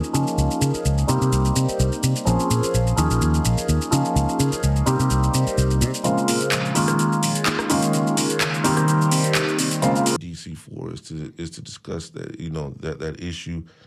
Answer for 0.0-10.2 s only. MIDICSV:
0, 0, Header, 1, 5, 480
1, 0, Start_track
1, 0, Tempo, 472441
1, 383, Time_signature, 4, 2, 24, 8
1, 10326, End_track
2, 0, Start_track
2, 0, Title_t, "Grand piano"
2, 0, Program_c, 0, 0
2, 0, Note_on_c, 0, 63, 68
2, 0, Note_on_c, 0, 68, 81
2, 102, Note_off_c, 0, 63, 0
2, 103, Note_off_c, 0, 68, 0
2, 135, Note_on_c, 0, 53, 77
2, 139, Note_on_c, 0, 58, 69
2, 145, Note_on_c, 0, 61, 68
2, 149, Note_on_c, 0, 63, 67
2, 152, Note_on_c, 0, 68, 82
2, 1055, Note_off_c, 0, 53, 0
2, 1057, Note_off_c, 0, 58, 0
2, 1059, Note_off_c, 0, 61, 0
2, 1062, Note_off_c, 0, 63, 0
2, 1063, Note_off_c, 0, 68, 0
2, 1090, Note_on_c, 0, 55, 88
2, 1095, Note_on_c, 0, 58, 80
2, 1099, Note_on_c, 0, 60, 81
2, 1103, Note_on_c, 0, 63, 79
2, 1106, Note_on_c, 0, 67, 98
2, 2252, Note_off_c, 0, 55, 0
2, 2254, Note_off_c, 0, 58, 0
2, 2256, Note_off_c, 0, 60, 0
2, 2258, Note_off_c, 0, 63, 0
2, 2260, Note_off_c, 0, 67, 0
2, 2288, Note_on_c, 0, 53, 74
2, 2294, Note_on_c, 0, 58, 68
2, 2298, Note_on_c, 0, 60, 69
2, 2303, Note_on_c, 0, 61, 69
2, 2306, Note_on_c, 0, 68, 84
2, 2971, Note_off_c, 0, 53, 0
2, 2974, Note_off_c, 0, 58, 0
2, 2976, Note_off_c, 0, 60, 0
2, 2979, Note_off_c, 0, 61, 0
2, 2980, Note_off_c, 0, 68, 0
2, 3011, Note_on_c, 0, 53, 75
2, 3017, Note_on_c, 0, 58, 72
2, 3019, Note_on_c, 0, 61, 71
2, 3026, Note_on_c, 0, 63, 71
2, 3030, Note_on_c, 0, 68, 85
2, 3933, Note_off_c, 0, 53, 0
2, 3936, Note_off_c, 0, 58, 0
2, 3937, Note_off_c, 0, 61, 0
2, 3940, Note_off_c, 0, 63, 0
2, 3942, Note_off_c, 0, 68, 0
2, 3972, Note_on_c, 0, 53, 77
2, 3976, Note_on_c, 0, 58, 69
2, 3979, Note_on_c, 0, 61, 68
2, 3985, Note_on_c, 0, 63, 66
2, 3987, Note_on_c, 0, 68, 85
2, 4893, Note_off_c, 0, 53, 0
2, 4895, Note_off_c, 0, 58, 0
2, 4896, Note_off_c, 0, 61, 0
2, 4899, Note_off_c, 0, 63, 0
2, 4901, Note_off_c, 0, 68, 0
2, 4935, Note_on_c, 0, 55, 87
2, 4938, Note_on_c, 0, 58, 80
2, 4943, Note_on_c, 0, 60, 79
2, 4948, Note_on_c, 0, 63, 77
2, 4950, Note_on_c, 0, 67, 96
2, 6095, Note_off_c, 0, 55, 0
2, 6096, Note_off_c, 0, 58, 0
2, 6098, Note_off_c, 0, 60, 0
2, 6101, Note_off_c, 0, 63, 0
2, 6102, Note_off_c, 0, 67, 0
2, 6132, Note_on_c, 0, 49, 76
2, 6136, Note_on_c, 0, 56, 71
2, 6139, Note_on_c, 0, 58, 71
2, 6142, Note_on_c, 0, 60, 69
2, 6149, Note_on_c, 0, 65, 87
2, 6813, Note_off_c, 0, 49, 0
2, 6815, Note_off_c, 0, 56, 0
2, 6817, Note_off_c, 0, 58, 0
2, 6818, Note_off_c, 0, 60, 0
2, 6822, Note_off_c, 0, 65, 0
2, 6852, Note_on_c, 0, 51, 73
2, 6856, Note_on_c, 0, 56, 70
2, 6860, Note_on_c, 0, 58, 73
2, 6864, Note_on_c, 0, 61, 69
2, 6868, Note_on_c, 0, 65, 88
2, 7773, Note_off_c, 0, 51, 0
2, 7775, Note_off_c, 0, 56, 0
2, 7777, Note_off_c, 0, 58, 0
2, 7779, Note_off_c, 0, 61, 0
2, 7781, Note_off_c, 0, 65, 0
2, 7814, Note_on_c, 0, 51, 76
2, 7818, Note_on_c, 0, 56, 72
2, 7822, Note_on_c, 0, 58, 70
2, 7826, Note_on_c, 0, 61, 74
2, 7832, Note_on_c, 0, 65, 85
2, 8734, Note_off_c, 0, 51, 0
2, 8736, Note_off_c, 0, 56, 0
2, 8738, Note_off_c, 0, 58, 0
2, 8740, Note_off_c, 0, 61, 0
2, 8743, Note_off_c, 0, 65, 0
2, 8775, Note_on_c, 0, 51, 92
2, 8777, Note_on_c, 0, 55, 81
2, 8781, Note_on_c, 0, 58, 83
2, 8786, Note_on_c, 0, 60, 80
2, 8790, Note_on_c, 0, 67, 96
2, 9934, Note_off_c, 0, 51, 0
2, 9936, Note_off_c, 0, 55, 0
2, 9938, Note_off_c, 0, 58, 0
2, 9940, Note_off_c, 0, 60, 0
2, 9942, Note_off_c, 0, 67, 0
2, 9974, Note_on_c, 0, 49, 74
2, 9977, Note_on_c, 0, 56, 68
2, 9981, Note_on_c, 0, 58, 68
2, 9984, Note_on_c, 0, 60, 69
2, 9990, Note_on_c, 0, 65, 82
2, 10326, Note_off_c, 0, 49, 0
2, 10326, Note_off_c, 0, 56, 0
2, 10326, Note_off_c, 0, 58, 0
2, 10326, Note_off_c, 0, 60, 0
2, 10326, Note_off_c, 0, 65, 0
2, 10326, End_track
3, 0, Start_track
3, 0, Title_t, "Fingered electric bass"
3, 0, Program_c, 1, 33
3, 141, Note_on_c, 1, 49, 78
3, 236, Note_off_c, 1, 49, 0
3, 380, Note_on_c, 1, 37, 92
3, 475, Note_off_c, 1, 37, 0
3, 620, Note_on_c, 1, 49, 95
3, 715, Note_off_c, 1, 49, 0
3, 862, Note_on_c, 1, 37, 72
3, 1042, Note_off_c, 1, 37, 0
3, 1102, Note_on_c, 1, 48, 99
3, 1196, Note_off_c, 1, 48, 0
3, 1230, Note_on_c, 1, 48, 93
3, 1312, Note_off_c, 1, 48, 0
3, 1341, Note_on_c, 1, 36, 88
3, 1521, Note_off_c, 1, 36, 0
3, 1582, Note_on_c, 1, 48, 77
3, 1676, Note_off_c, 1, 48, 0
3, 1821, Note_on_c, 1, 36, 96
3, 1915, Note_off_c, 1, 36, 0
3, 2063, Note_on_c, 1, 48, 81
3, 2156, Note_off_c, 1, 48, 0
3, 2301, Note_on_c, 1, 34, 92
3, 2395, Note_off_c, 1, 34, 0
3, 2540, Note_on_c, 1, 46, 93
3, 2635, Note_off_c, 1, 46, 0
3, 2782, Note_on_c, 1, 34, 71
3, 2961, Note_off_c, 1, 34, 0
3, 3020, Note_on_c, 1, 39, 98
3, 3115, Note_off_c, 1, 39, 0
3, 3150, Note_on_c, 1, 34, 96
3, 3232, Note_off_c, 1, 34, 0
3, 3262, Note_on_c, 1, 39, 88
3, 3442, Note_off_c, 1, 39, 0
3, 3503, Note_on_c, 1, 34, 76
3, 3597, Note_off_c, 1, 34, 0
3, 3742, Note_on_c, 1, 39, 91
3, 3836, Note_off_c, 1, 39, 0
3, 3982, Note_on_c, 1, 49, 77
3, 4076, Note_off_c, 1, 49, 0
3, 4220, Note_on_c, 1, 37, 100
3, 4315, Note_off_c, 1, 37, 0
3, 4463, Note_on_c, 1, 49, 97
3, 4557, Note_off_c, 1, 49, 0
3, 4704, Note_on_c, 1, 37, 77
3, 4883, Note_off_c, 1, 37, 0
3, 4943, Note_on_c, 1, 48, 101
3, 5036, Note_off_c, 1, 48, 0
3, 5072, Note_on_c, 1, 48, 97
3, 5153, Note_off_c, 1, 48, 0
3, 5183, Note_on_c, 1, 36, 85
3, 5362, Note_off_c, 1, 36, 0
3, 5424, Note_on_c, 1, 48, 76
3, 5517, Note_off_c, 1, 48, 0
3, 5662, Note_on_c, 1, 36, 85
3, 5901, Note_on_c, 1, 48, 95
3, 5916, Note_off_c, 1, 36, 0
3, 5995, Note_off_c, 1, 48, 0
3, 6143, Note_on_c, 1, 34, 96
3, 6236, Note_off_c, 1, 34, 0
3, 6384, Note_on_c, 1, 46, 95
3, 6477, Note_off_c, 1, 46, 0
3, 6624, Note_on_c, 1, 34, 73
3, 6803, Note_off_c, 1, 34, 0
3, 6863, Note_on_c, 1, 39, 100
3, 6957, Note_off_c, 1, 39, 0
3, 6992, Note_on_c, 1, 34, 98
3, 7073, Note_off_c, 1, 34, 0
3, 7105, Note_on_c, 1, 39, 91
3, 7283, Note_off_c, 1, 39, 0
3, 7344, Note_on_c, 1, 34, 77
3, 7437, Note_off_c, 1, 34, 0
3, 7584, Note_on_c, 1, 39, 100
3, 7677, Note_off_c, 1, 39, 0
3, 7823, Note_on_c, 1, 49, 75
3, 7917, Note_off_c, 1, 49, 0
3, 8066, Note_on_c, 1, 37, 95
3, 8158, Note_off_c, 1, 37, 0
3, 8303, Note_on_c, 1, 49, 97
3, 8396, Note_off_c, 1, 49, 0
3, 8541, Note_on_c, 1, 37, 75
3, 8721, Note_off_c, 1, 37, 0
3, 8781, Note_on_c, 1, 48, 97
3, 8875, Note_off_c, 1, 48, 0
3, 8910, Note_on_c, 1, 48, 99
3, 8992, Note_off_c, 1, 48, 0
3, 9020, Note_on_c, 1, 36, 91
3, 9201, Note_off_c, 1, 36, 0
3, 9260, Note_on_c, 1, 48, 81
3, 9355, Note_off_c, 1, 48, 0
3, 9501, Note_on_c, 1, 36, 97
3, 9595, Note_off_c, 1, 36, 0
3, 9741, Note_on_c, 1, 48, 84
3, 9835, Note_off_c, 1, 48, 0
3, 9979, Note_on_c, 1, 34, 101
3, 10075, Note_off_c, 1, 34, 0
3, 10219, Note_on_c, 1, 46, 99
3, 10315, Note_off_c, 1, 46, 0
3, 10326, End_track
4, 0, Start_track
4, 0, Title_t, "Muted fingered electric bass strokes"
4, 749, Note_on_c, 9, 29, 41
4, 851, Note_off_c, 9, 29, 0
4, 1710, Note_on_c, 9, 29, 43
4, 1812, Note_off_c, 9, 29, 0
4, 2669, Note_on_c, 9, 29, 39
4, 2770, Note_off_c, 9, 29, 0
4, 4593, Note_on_c, 9, 29, 41
4, 4695, Note_off_c, 9, 29, 0
4, 5553, Note_on_c, 9, 29, 44
4, 5654, Note_off_c, 9, 29, 0
4, 6514, Note_on_c, 9, 29, 41
4, 6616, Note_off_c, 9, 29, 0
4, 7474, Note_on_c, 9, 29, 44
4, 7576, Note_off_c, 9, 29, 0
4, 9391, Note_on_c, 9, 29, 45
4, 9492, Note_off_c, 9, 29, 0
4, 10326, End_track
5, 0, Start_track
5, 0, Title_t, "Drums"
5, 38, Note_on_c, 9, 82, 21
5, 140, Note_off_c, 9, 82, 0
5, 149, Note_on_c, 9, 82, 78
5, 251, Note_off_c, 9, 82, 0
5, 278, Note_on_c, 9, 82, 31
5, 380, Note_off_c, 9, 82, 0
5, 388, Note_on_c, 9, 82, 41
5, 490, Note_off_c, 9, 82, 0
5, 517, Note_on_c, 9, 82, 21
5, 619, Note_off_c, 9, 82, 0
5, 626, Note_on_c, 9, 82, 79
5, 727, Note_off_c, 9, 82, 0
5, 755, Note_on_c, 9, 82, 32
5, 857, Note_off_c, 9, 82, 0
5, 866, Note_on_c, 9, 82, 44
5, 967, Note_off_c, 9, 82, 0
5, 996, Note_on_c, 9, 82, 22
5, 1097, Note_off_c, 9, 82, 0
5, 1106, Note_on_c, 9, 82, 79
5, 1208, Note_off_c, 9, 82, 0
5, 1236, Note_on_c, 9, 82, 34
5, 1338, Note_off_c, 9, 82, 0
5, 1345, Note_on_c, 9, 82, 43
5, 1447, Note_off_c, 9, 82, 0
5, 1475, Note_on_c, 9, 82, 22
5, 1577, Note_off_c, 9, 82, 0
5, 1585, Note_on_c, 9, 82, 79
5, 1687, Note_off_c, 9, 82, 0
5, 1715, Note_on_c, 9, 82, 33
5, 1816, Note_off_c, 9, 82, 0
5, 1826, Note_on_c, 9, 82, 43
5, 1928, Note_off_c, 9, 82, 0
5, 1954, Note_on_c, 9, 82, 21
5, 2056, Note_off_c, 9, 82, 0
5, 2067, Note_on_c, 9, 82, 76
5, 2168, Note_off_c, 9, 82, 0
5, 2194, Note_on_c, 9, 82, 33
5, 2296, Note_off_c, 9, 82, 0
5, 2304, Note_on_c, 9, 82, 43
5, 2406, Note_off_c, 9, 82, 0
5, 2435, Note_on_c, 9, 82, 22
5, 2537, Note_off_c, 9, 82, 0
5, 2547, Note_on_c, 9, 82, 75
5, 2649, Note_off_c, 9, 82, 0
5, 2677, Note_on_c, 9, 82, 33
5, 2779, Note_off_c, 9, 82, 0
5, 2788, Note_on_c, 9, 82, 47
5, 2890, Note_off_c, 9, 82, 0
5, 2917, Note_on_c, 9, 82, 23
5, 3018, Note_off_c, 9, 82, 0
5, 3027, Note_on_c, 9, 82, 77
5, 3129, Note_off_c, 9, 82, 0
5, 3156, Note_on_c, 9, 82, 34
5, 3258, Note_off_c, 9, 82, 0
5, 3267, Note_on_c, 9, 82, 46
5, 3369, Note_off_c, 9, 82, 0
5, 3397, Note_on_c, 9, 82, 22
5, 3499, Note_off_c, 9, 82, 0
5, 3506, Note_on_c, 9, 82, 79
5, 3608, Note_off_c, 9, 82, 0
5, 3635, Note_on_c, 9, 82, 33
5, 3736, Note_off_c, 9, 82, 0
5, 3747, Note_on_c, 9, 82, 47
5, 3849, Note_off_c, 9, 82, 0
5, 3876, Note_on_c, 9, 82, 22
5, 3978, Note_off_c, 9, 82, 0
5, 3988, Note_on_c, 9, 82, 81
5, 4090, Note_off_c, 9, 82, 0
5, 4117, Note_on_c, 9, 82, 32
5, 4219, Note_off_c, 9, 82, 0
5, 4230, Note_on_c, 9, 82, 42
5, 4332, Note_off_c, 9, 82, 0
5, 4359, Note_on_c, 9, 82, 22
5, 4460, Note_off_c, 9, 82, 0
5, 4469, Note_on_c, 9, 82, 80
5, 4570, Note_off_c, 9, 82, 0
5, 4596, Note_on_c, 9, 82, 33
5, 4698, Note_off_c, 9, 82, 0
5, 4707, Note_on_c, 9, 82, 46
5, 4808, Note_off_c, 9, 82, 0
5, 4837, Note_on_c, 9, 82, 21
5, 4939, Note_off_c, 9, 82, 0
5, 4947, Note_on_c, 9, 82, 75
5, 5049, Note_off_c, 9, 82, 0
5, 5077, Note_on_c, 9, 82, 33
5, 5179, Note_off_c, 9, 82, 0
5, 5186, Note_on_c, 9, 82, 42
5, 5288, Note_off_c, 9, 82, 0
5, 5317, Note_on_c, 9, 82, 23
5, 5419, Note_off_c, 9, 82, 0
5, 5427, Note_on_c, 9, 82, 77
5, 5529, Note_off_c, 9, 82, 0
5, 5557, Note_on_c, 9, 82, 33
5, 5659, Note_off_c, 9, 82, 0
5, 5669, Note_on_c, 9, 82, 45
5, 5770, Note_off_c, 9, 82, 0
5, 5798, Note_on_c, 9, 82, 22
5, 5899, Note_off_c, 9, 82, 0
5, 5910, Note_on_c, 9, 82, 78
5, 6011, Note_off_c, 9, 82, 0
5, 6038, Note_on_c, 9, 82, 33
5, 6140, Note_off_c, 9, 82, 0
5, 6140, Note_on_c, 9, 42, 49
5, 6148, Note_on_c, 9, 82, 39
5, 6241, Note_off_c, 9, 42, 0
5, 6250, Note_off_c, 9, 82, 0
5, 6277, Note_on_c, 9, 82, 21
5, 6378, Note_off_c, 9, 82, 0
5, 6381, Note_on_c, 9, 46, 106
5, 6389, Note_on_c, 9, 82, 73
5, 6483, Note_off_c, 9, 46, 0
5, 6491, Note_off_c, 9, 82, 0
5, 6510, Note_on_c, 9, 42, 64
5, 6518, Note_on_c, 9, 82, 31
5, 6611, Note_off_c, 9, 42, 0
5, 6619, Note_off_c, 9, 82, 0
5, 6620, Note_on_c, 9, 39, 116
5, 6623, Note_on_c, 9, 42, 53
5, 6631, Note_on_c, 9, 82, 44
5, 6722, Note_off_c, 9, 39, 0
5, 6724, Note_off_c, 9, 42, 0
5, 6732, Note_off_c, 9, 82, 0
5, 6760, Note_on_c, 9, 82, 20
5, 6860, Note_on_c, 9, 46, 91
5, 6862, Note_off_c, 9, 82, 0
5, 6868, Note_on_c, 9, 82, 77
5, 6962, Note_off_c, 9, 46, 0
5, 6970, Note_off_c, 9, 82, 0
5, 6989, Note_on_c, 9, 37, 59
5, 6989, Note_on_c, 9, 42, 68
5, 6997, Note_on_c, 9, 82, 32
5, 7091, Note_off_c, 9, 37, 0
5, 7091, Note_off_c, 9, 42, 0
5, 7099, Note_off_c, 9, 82, 0
5, 7102, Note_on_c, 9, 42, 52
5, 7110, Note_on_c, 9, 82, 42
5, 7204, Note_off_c, 9, 42, 0
5, 7212, Note_off_c, 9, 82, 0
5, 7239, Note_on_c, 9, 82, 22
5, 7340, Note_off_c, 9, 82, 0
5, 7342, Note_on_c, 9, 46, 100
5, 7350, Note_on_c, 9, 82, 74
5, 7444, Note_off_c, 9, 46, 0
5, 7452, Note_off_c, 9, 82, 0
5, 7471, Note_on_c, 9, 42, 66
5, 7479, Note_on_c, 9, 82, 31
5, 7573, Note_off_c, 9, 42, 0
5, 7577, Note_on_c, 9, 39, 124
5, 7579, Note_on_c, 9, 42, 54
5, 7581, Note_off_c, 9, 82, 0
5, 7587, Note_on_c, 9, 82, 42
5, 7679, Note_off_c, 9, 39, 0
5, 7681, Note_off_c, 9, 42, 0
5, 7689, Note_off_c, 9, 82, 0
5, 7709, Note_on_c, 9, 37, 73
5, 7717, Note_on_c, 9, 82, 21
5, 7810, Note_off_c, 9, 37, 0
5, 7819, Note_off_c, 9, 82, 0
5, 7820, Note_on_c, 9, 46, 92
5, 7828, Note_on_c, 9, 82, 79
5, 7921, Note_off_c, 9, 46, 0
5, 7929, Note_off_c, 9, 82, 0
5, 7950, Note_on_c, 9, 42, 65
5, 7958, Note_on_c, 9, 82, 33
5, 8051, Note_off_c, 9, 42, 0
5, 8059, Note_off_c, 9, 82, 0
5, 8060, Note_on_c, 9, 42, 48
5, 8068, Note_on_c, 9, 82, 41
5, 8162, Note_off_c, 9, 42, 0
5, 8170, Note_off_c, 9, 82, 0
5, 8200, Note_on_c, 9, 82, 20
5, 8302, Note_off_c, 9, 82, 0
5, 8302, Note_on_c, 9, 46, 111
5, 8310, Note_on_c, 9, 82, 77
5, 8404, Note_off_c, 9, 46, 0
5, 8412, Note_off_c, 9, 82, 0
5, 8432, Note_on_c, 9, 42, 60
5, 8440, Note_on_c, 9, 82, 31
5, 8534, Note_off_c, 9, 42, 0
5, 8541, Note_on_c, 9, 39, 123
5, 8542, Note_off_c, 9, 82, 0
5, 8543, Note_on_c, 9, 42, 52
5, 8551, Note_on_c, 9, 82, 43
5, 8642, Note_off_c, 9, 39, 0
5, 8645, Note_off_c, 9, 42, 0
5, 8653, Note_off_c, 9, 82, 0
5, 8679, Note_on_c, 9, 82, 21
5, 8781, Note_off_c, 9, 82, 0
5, 8783, Note_on_c, 9, 46, 92
5, 8791, Note_on_c, 9, 82, 71
5, 8884, Note_off_c, 9, 46, 0
5, 8892, Note_off_c, 9, 82, 0
5, 8911, Note_on_c, 9, 37, 63
5, 8911, Note_on_c, 9, 42, 66
5, 8919, Note_on_c, 9, 82, 31
5, 9012, Note_off_c, 9, 37, 0
5, 9012, Note_off_c, 9, 42, 0
5, 9020, Note_off_c, 9, 82, 0
5, 9021, Note_on_c, 9, 42, 52
5, 9029, Note_on_c, 9, 82, 43
5, 9123, Note_off_c, 9, 42, 0
5, 9131, Note_off_c, 9, 82, 0
5, 9159, Note_on_c, 9, 82, 21
5, 9260, Note_on_c, 9, 46, 102
5, 9261, Note_off_c, 9, 82, 0
5, 9268, Note_on_c, 9, 82, 75
5, 9362, Note_off_c, 9, 46, 0
5, 9370, Note_off_c, 9, 82, 0
5, 9390, Note_on_c, 9, 42, 67
5, 9398, Note_on_c, 9, 82, 30
5, 9492, Note_off_c, 9, 42, 0
5, 9498, Note_on_c, 9, 39, 126
5, 9500, Note_off_c, 9, 82, 0
5, 9500, Note_on_c, 9, 42, 53
5, 9508, Note_on_c, 9, 82, 42
5, 9600, Note_off_c, 9, 39, 0
5, 9602, Note_off_c, 9, 42, 0
5, 9610, Note_off_c, 9, 82, 0
5, 9636, Note_on_c, 9, 82, 21
5, 9737, Note_off_c, 9, 82, 0
5, 9739, Note_on_c, 9, 46, 96
5, 9747, Note_on_c, 9, 82, 79
5, 9841, Note_off_c, 9, 46, 0
5, 9849, Note_off_c, 9, 82, 0
5, 9868, Note_on_c, 9, 42, 62
5, 9876, Note_on_c, 9, 82, 32
5, 9970, Note_off_c, 9, 42, 0
5, 9978, Note_off_c, 9, 82, 0
5, 9980, Note_on_c, 9, 42, 46
5, 9988, Note_on_c, 9, 82, 40
5, 10082, Note_off_c, 9, 42, 0
5, 10090, Note_off_c, 9, 82, 0
5, 10118, Note_on_c, 9, 82, 21
5, 10219, Note_off_c, 9, 82, 0
5, 10221, Note_on_c, 9, 46, 105
5, 10229, Note_on_c, 9, 82, 77
5, 10323, Note_off_c, 9, 46, 0
5, 10326, Note_off_c, 9, 82, 0
5, 10326, End_track
0, 0, End_of_file